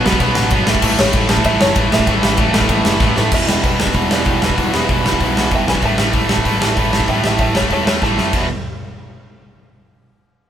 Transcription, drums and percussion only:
0.06 snare loud
0.12 kick medium
0.20 kick loud
0.20 ride medium
0.35 snare loud
0.50 kick loud
0.50 ride medium
0.67 snare loud
0.75 kick loud
0.82 kick medium
0.82 crash loud
0.99 snare loud
1.13 kick loud
1.13 ride medium
1.29 snare loud
1.37 kick medium
1.44 kick loud
1.44 ride medium
1.61 snare loud
1.75 kick loud
1.75 ride medium
1.92 snare loud
1.99 kick medium
2.07 kick loud
2.07 ride medium
2.23 snare loud
2.37 kick loud
2.37 ride medium
2.54 snare loud
2.61 kick medium
2.69 kick loud
2.69 ride medium
2.85 snare loud
3.00 kick loud
3.00 snare medium
3.16 snare medium
3.32 kick loud
3.32 crash loud
3.49 snare loud
3.64 kick loud
3.64 open hi-hat medium
3.80 snare loud
3.87 kick medium
3.94 kick loud
3.94 open hi-hat medium
4.11 snare loud
4.25 kick loud
4.25 open hi-hat medium
4.42 snare loud
4.50 kick medium
4.58 kick medium
4.58 open hi-hat medium
4.74 snare loud
4.89 kick loud
4.89 open hi-hat medium
5.06 snare loud
5.13 kick medium
5.21 kick loud
5.21 open hi-hat medium
5.37 snare loud
5.51 kick loud
5.51 open hi-hat soft
5.68 snare loud
5.75 kick medium
5.82 kick medium
5.82 open hi-hat medium
5.98 snare loud
6.13 kick loud
6.13 open hi-hat medium
6.29 snare loud
6.37 kick medium
6.45 kick medium
6.45 open hi-hat medium
6.62 snare loud
6.77 kick loud
6.77 open hi-hat medium
6.93 snare loud
7.00 kick medium
7.08 kick medium
7.08 open hi-hat soft
7.24 snare loud
7.39 kick loud
7.39 open hi-hat medium
7.55 snare loud
7.63 kick medium
7.71 kick medium
7.71 open hi-hat medium
7.87 snare loud
8.02 kick medium
8.02 snare medium
8.18 snare medium
8.33 kick medium
8.33 crash medium

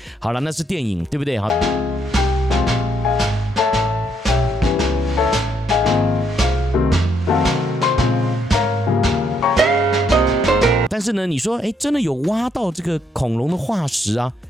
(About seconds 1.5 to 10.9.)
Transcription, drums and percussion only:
1.61 brush sweep soft
1.61 kick soft
1.61 snare soft
2.13 kick soft
2.13 snare medium
2.13 hi-hat pedal medium
2.50 snare soft
2.67 brush sweep soft
2.67 kick soft
2.67 snare soft
3.19 kick soft
3.19 snare medium
3.19 hi-hat pedal medium
3.56 snare soft
3.73 brush sweep soft
3.73 kick soft
3.73 snare soft
4.25 kick soft
4.25 snare medium
4.25 hi-hat pedal medium
4.62 kick medium
4.62 snare soft
4.79 brush sweep medium
4.79 kick soft
4.79 snare soft
5.32 kick soft
5.32 snare medium
5.32 hi-hat pedal medium
5.69 snare soft
5.85 brush sweep medium
5.85 kick soft
5.85 snare soft
6.38 kick soft
6.38 snare medium
6.38 hi-hat pedal medium
6.92 brush sweep medium
6.92 kick soft
6.92 snare soft
7.45 kick soft
7.45 snare medium
7.45 hi-hat pedal medium
7.81 snare soft
7.98 brush sweep soft
7.98 kick soft
7.98 snare soft
8.50 kick soft
8.50 snare medium
8.50 hi-hat pedal medium
9.03 brush sweep medium
9.03 kick soft
9.03 snare soft
9.56 kick soft
9.56 snare medium
9.56 hi-hat pedal medium
9.92 snare soft
10.09 brush sweep soft
10.09 kick soft
10.09 snare soft
10.27 snare soft
10.44 snare soft
10.61 kick soft
10.61 snare medium
10.61 hi-hat pedal medium

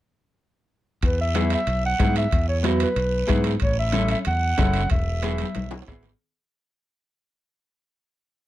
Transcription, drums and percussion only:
1.03 bombo low medium
1.03 high timbale medium
1.03 long guiro medium
1.35 bombo rim medium
1.35 high conga medium
1.35 high timbale medium
1.35 short guiro medium
1.50 high timbale medium
1.50 short guiro medium
1.67 high timbale medium
1.67 long guiro medium
1.99 bombo low medium
1.99 bombo rim medium
1.99 high conga medium
1.99 high timbale medium
1.99 short guiro medium
2.16 high timbale medium
2.16 short guiro medium
2.31 bombo low medium
2.31 high timbale medium
2.31 long guiro medium
2.64 bombo rim medium
2.64 high conga medium
2.64 high timbale medium
2.64 short guiro medium
2.80 high timbale medium
2.80 short guiro medium
2.96 high timbale medium
2.96 long guiro medium
3.28 bombo low medium
3.28 bombo rim medium
3.28 high conga medium
3.28 high timbale medium
3.28 short guiro medium
3.44 high timbale medium
3.44 short guiro medium
3.60 bombo low medium
3.60 high timbale medium
3.60 long guiro medium
3.92 bombo rim medium
3.92 high conga medium
3.92 high timbale medium
3.92 short guiro medium
4.08 high timbale medium
4.08 short guiro medium
4.25 high timbale medium
4.25 long guiro medium
4.58 bombo low medium
4.58 bombo rim medium
4.58 high conga medium
4.58 high timbale medium
4.58 low timbale medium
4.58 short guiro medium
4.74 high timbale medium
4.74 short guiro medium
4.90 bombo low medium
4.90 high timbale medium
4.90 long guiro medium
5.22 bombo rim medium
5.22 high conga medium
5.22 high timbale medium
5.22 short guiro medium
5.38 high conga medium
5.38 high timbale medium
5.38 short guiro medium
5.55 high conga medium
5.55 high timbale medium
5.55 long guiro medium
5.71 low conga loud
5.71 high timbale medium
5.82 high timbale medium
5.88 bombo low medium
5.88 bombo rim medium
5.88 short guiro medium
5.92 low timbale medium
6.03 low conga medium
6.03 low timbale medium
6.03 short guiro medium

